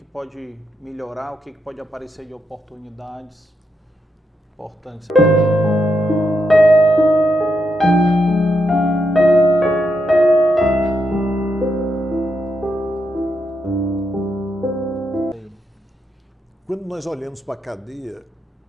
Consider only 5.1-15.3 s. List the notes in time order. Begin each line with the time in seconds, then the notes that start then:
Already playing: D#4 G4 A#4 C5 D#5 F5
5.16 G#1 C5
5.64 G#3
6.09 D#4
6.50 G#4 D#5
6.98 D#4
7.40 G#4
7.80 A#1 G5
8.27 G#3
8.69 C#4 F5
9.16 F4 D#5
9.62 G#4 C#5
10.09 F4 D#5
10.57 C2 E5
11.11 G3
11.61 C4
12.11 E4
12.63 G4
13.15 E4
13.64 G2
14.14 G3
14.63 C4
15.13 E4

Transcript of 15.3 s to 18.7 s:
aí? Quando nós olhamos para a cadeia